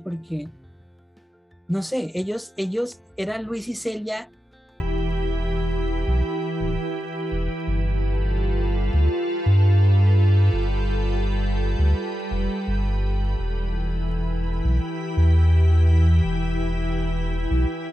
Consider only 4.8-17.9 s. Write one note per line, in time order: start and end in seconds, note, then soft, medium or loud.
4.80 6.04 E1 medium
4.80 7.67 E3 medium
4.80 7.68 E4 medium
4.80 9.97 G4 medium
4.80 17.93 B4 medium
4.80 9.25 B5 medium
6.07 6.22 B1 loud
6.60 6.77 D1 loud
7.31 7.48 E1 medium
7.67 8.89 G1 loud
7.67 13.39 G3 medium
7.76 15.20 A4 medium
7.82 13.38 F4 medium
8.88 15.57 G5 medium
8.93 9.08 D2 loud
9.46 10.50 G2 medium
10.53 11.75 G1 loud
11.79 11.94 D2 loud
12.31 12.48 F1 loud
12.67 13.35 G1 medium
13.39 14.61 E1 medium
13.39 17.93 E3 medium
13.57 17.93 E4 medium
13.97 17.93 B5 medium
14.08 17.93 G4 medium
14.64 14.79 B1 loud
15.17 16.21 E2 medium
16.24 17.46 E1 loud
17.51 17.65 B1 loud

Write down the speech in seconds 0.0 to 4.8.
Porque, no sé, ellos, ellos, eran Luis y Celia